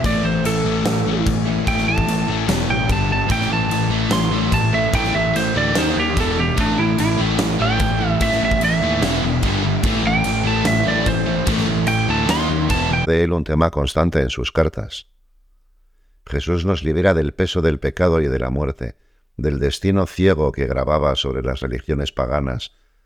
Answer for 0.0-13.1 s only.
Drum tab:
CC |x---x---x---x---|x---x---x---x---|x---x---x---x---|x---x---x---x---|
SD |--------o-------|-o------o-------|-o------o-------|-o------o-------|
BD |o-----------o---|o--o--------o---|o-----------o---|o-----------o---|

CC |x---x---x---x---|x---x---x---x---|x---x---x---x---|x---x---x---x---|
SD |--------o-------|-o------o-------|--------o-------|-o------o-------|
BD |o-----------o---|o--o--------o---|o-----------o---|o-----------o---|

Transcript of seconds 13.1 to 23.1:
de él un tema constante en sus cartas. Jesús nos libera del peso del pecado y de la muerte, del destino ciego que grababa sobre las religiones paganas,